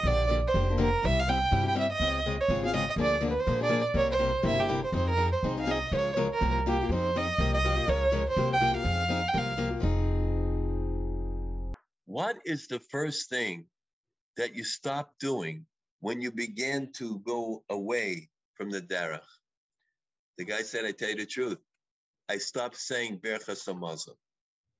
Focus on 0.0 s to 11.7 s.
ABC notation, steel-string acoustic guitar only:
X:1
M:4/4
L:1/8
Q:"Swing" 1/4=245
K:Fm
V:1 name="Steel-string acoustic guitar"
[=D,F,B,=DG] z [D,F,B,DG] z [D,F,B,DG] [B,DG] [D,F,B,DG] z | [C,G,C=EG] z [C,G,CEG] z [C,G,CEG] [CEG] [C,G,CEG] z | [D,A,CFA] z [D,A,CFA] z [D,A,CFA] [CFA] [D,A,CFA] z | [=D,F,B,=DA] z [D,F,B,DA] z [D,F,B,DA] [B,DA] [D,F,B,DA] z |
[C,G,B,=EG] z [C,G,B,EG] z [C,G,B,EG] [B,EG] [C,G,B,EG] z | [F,CEA] z [F,CEA] z [F,CEA] [CEA] [F,CEA] z | [D,F,A,DFB] z [D,F,A,DFB] z [C,F,B,FG] z [C,F,B,FG] [B,FG] | [F,CEA] z [F,CEA] z [C,F,B,FG] z [C,F,B,FG] [B,FG] |
[D,F,A,DFB] z [D,F,A,DFB] z [C,F,B,FG] z [C,F,B,FG] [B,FG] | [F,CEA] z [F,CEA] z [C,F,B,FG] z [C,F,B,FG] [B,FG] | [F,CEA]8- | [F,CEA]8 |]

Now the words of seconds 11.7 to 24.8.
what is the first thing that you stop doing when you begin to go away from the derech? The guy said, I tell you the truth. I stopped saying Berchas Hamazon.